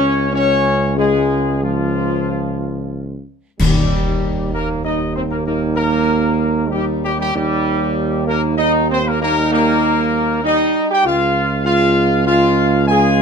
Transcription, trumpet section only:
Already playing: C#5
0.33 C#5
0.99 G#4
1.62 F4
3.59 G4
4.53 A#4
4.83 D#5
5.14 C5
5.30 A#4
5.45 A#4
5.75 A#4
6.71 G4
7.02 G4
7.19 G4
7.35 G4
8.27 A#4
8.58 D#5
8.91 C5
9.06 A#4
9.21 A#4
9.52 A#4
10.45 D#5
10.92 G5
11.05 F5
11.65 F5
12.27 F5
12.87 G#5

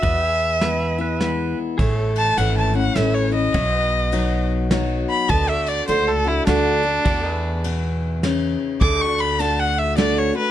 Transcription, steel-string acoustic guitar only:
0.03 E2
0.61 E3 G#3 B3 E4
0.98 B3 E4
1.21 E3 G#3 B3 E4
1.79 A2
2.38 E3 A3 C#4 E4
2.74 C#4 E4
2.95 E3 A3 C#4 E4
3.32 C#4 E4
3.54 B2
4.12 F#3 B3 D#4 F#4
4.71 F#3 B3 D#4 F#4
5.29 D3
5.88 D3 A3 D4 F#4
6.24 D4 F#4
6.47 D3 A3 D4 F#4
6.83 D4 F#4
7.05 E2
7.64 B2
8.24 C#3
8.81 D3
9.39 D3 A3 D4 F#4
9.97 D3 A3 D4 F#4
10.33 D4 F#4

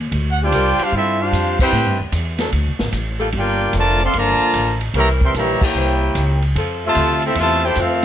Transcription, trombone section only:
0.42 G3 D4 G4
0.81 G3 D4 F4
0.95 E4
1.21 G3 D4 F4
1.61 C4 E4 G4
3.35 A#3 D4 G4
3.76 D3 F3 A3
4.03 C4
4.16 D3 F3 A#3
4.95 E3 G3 A#3
5.24 E3 G3 C4
5.37 E3 G3 A#3
5.63 A#3 E4 G4
6.85 C3 F3 A3
7.25 A3 C4 E4
7.39 C3 E3 A3
7.65 G4
7.79 A3 C4 F4

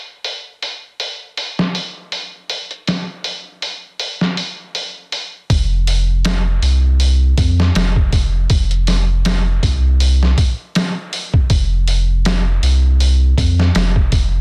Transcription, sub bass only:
5.50 F1
6.62 C2
7.38 F2
7.75 F1
8.50 F1
9.63 C2
11.50 F1
12.62 C2
13.37 F2
13.75 F1

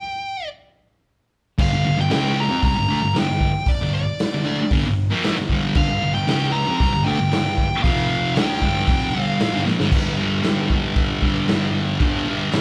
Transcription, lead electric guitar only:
Already playing: G5
1.61 F5
2.01 G5
2.40 A#5
2.65 A#5
3.18 G5
3.68 D5
3.95 D5
5.77 F5
6.15 G5
6.52 A#5
6.77 A#5
7.04 G5
7.83 F5
8.10 F5
8.35 G5
9.21 F5

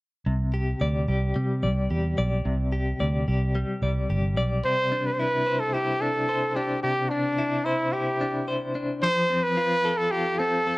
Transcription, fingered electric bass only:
0.26 C2
0.81 D2
1.08 C2
1.36 C3
1.63 C2
1.91 E2
2.18 B1
2.46 C2
3.00 D2
3.28 C2
3.82 C2
4.10 G1
4.37 B1

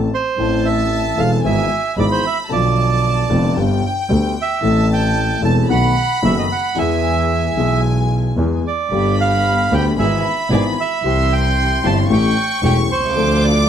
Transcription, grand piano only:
0.37 A1 A2 E3 A3 C4 A4
1.17 E1 E2 E3 A3 C4 A4
1.44 G#1 G#2 E3 G#3 B3 G#4
1.98 G#1 G#2 E3 G#3 B3 G#4
2.49 B1 B2 D3 F3 B3 F4
3.30 F1 F2 D3 F3 B3 F4
3.56 G1 G2 D3 G3 B3 G4
4.09 D2 D3 G3 B3 G4
4.61 A1 A2 E3 A3 C4
4.65 A4
5.42 E1 E2 E3 A3 C4 A4
5.69 B1 B2 D#3 A3 B3 F#4
6.22 F#1 F#2 D#3 A3 B3 F#4
6.75 E2 E3 G#3 B3 G#4
7.56 B1 B2 E3 G#3 B3 G#4
8.38 E2 E3 G#3 B3 G#4
8.91 G1 G2 D3 G3 B3 G4
9.72 D2 D3 G3 B3 G4
9.99 G#1 G#2 E3 G#3 B3 G#4
10.51 G#1 G#2 E3 G#3 B3 G#4
11.03 C2 C3 E3 G3 C4 G4
11.84 G1 G2 E3 G3 C4 G4
12.09 A1 A2 E3 A3 C#4 G4
12.63 E1 E2 E3 A3 C#4 G4
12.96 B1
13.04 C2
13.09 C#2
13.14 D2 D3 F3 A3 D4 A4

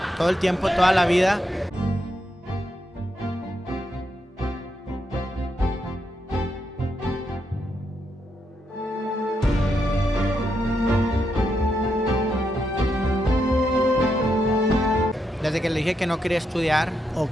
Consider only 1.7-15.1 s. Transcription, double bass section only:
1.74 G1
1.99 G1
2.48 G1
2.96 G1
3.20 G1
3.44 G1
3.68 C2
3.92 C2
4.40 C2
4.88 C2
5.12 C2
5.36 C2
5.60 F1
5.84 F1
6.32 F1
6.80 F1
7.03 F1
7.28 F1
9.44 G2
9.92 G2
10.17 G2
10.40 G2
10.65 G2
10.88 G2
11.12 G2
11.36 C2
11.84 C2
12.08 C2
12.32 C2
12.55 C2
12.79 C2
13.03 C2
13.26 F1
13.75 F1
13.98 F1
14.23 F1
14.46 F1
14.70 F1
14.94 F1

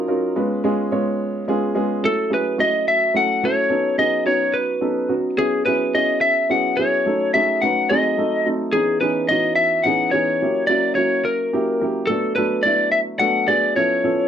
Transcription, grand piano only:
0.08 F#3 C#4 D#4 F4 A#4
0.35 G#3 B3 C#4 F4 B4
0.64 G#3 B3 C#4 F4 G#4
0.92 G#3 B3 C#4 F4 C#5
1.48 G#3 B3 C#4 F4 G#4
1.75 G#3 B3 C#4 F4 G#4
2.03 F#3 A3 C#4 E4 A4
2.30 F#3 A3 C#4 E4 G#4
2.58 F#3 A3 C#4 E4 F#4
3.13 F#3 A3 C#4 E4 A4
3.43 F#3 A3 C#4 E4 A4
3.69 F#3 B3 C#4 D#4 A4
3.98 F#3 B3 C#4 D#4 G#4
4.25 F#3 B3 C#4 D#4 F#4
4.81 F#3 B3 C#4 D#4 A4
5.09 F#3 B3 C#4 D#4 F#4
5.37 F#3 B3 C#4 E4 G#4
5.66 F#3 B3 C#4 E4 G#4
5.94 F#3 B3 C#4 E4 G#4
6.49 F#3 B3 C#4 E4 G#4
6.78 F#3 B3 C#4 E4 G#4
7.06 F#3 A3 C#4 D#4 A4
7.34 F#3 A3 C#4 D#4 G#4
7.62 F#3 A3 C#4 D#4 B4
7.90 F#3 A3 C4 D#4 G#4
8.18 F#3 A3 C4 D#4 A4
8.45 F#3 A3 C4 D#4 A4
8.73 E3 B3 C#4 D#4 G#4
9.01 E3 B3 C#4 D#4 G#4
9.30 E3 B3 C#4 D#4 F#4
9.85 E3 B3 C#4 D#4 G#4
10.13 E3 B3 C#4 D#4 G#4
10.41 F#3 A#3 C#4 E4 G4
10.69 F#3 A#3 C#4 E4 F#4
10.96 F#3 A#3 C#4 E4 F#4
11.53 F#3 A#3 C#4 E4 G4
11.81 F#3 A#3 C#4 E4 G4
12.09 F#3 A3 B3 D4 A4
12.37 F#3 A3 B3 D4 A4
12.64 F#3 A3 B3 D4 E4
13.19 F#3 A3 B3 D4 A4
13.48 F#3 A3 B3 D4 G#4
13.76 F3 B3 C#4 E4 A4
14.04 F3 B3 C#4 E4 A4

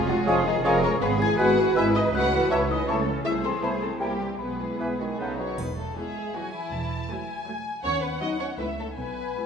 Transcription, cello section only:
Already playing: F4
0.28 G#4
0.65 A#4
1.02 G#4
1.38 B4
2.88 A4
3.26 G#4
4.01 G4
4.40 G#4
5.59 E2
6.73 E2
7.85 D#2
8.59 C#2
8.97 B2

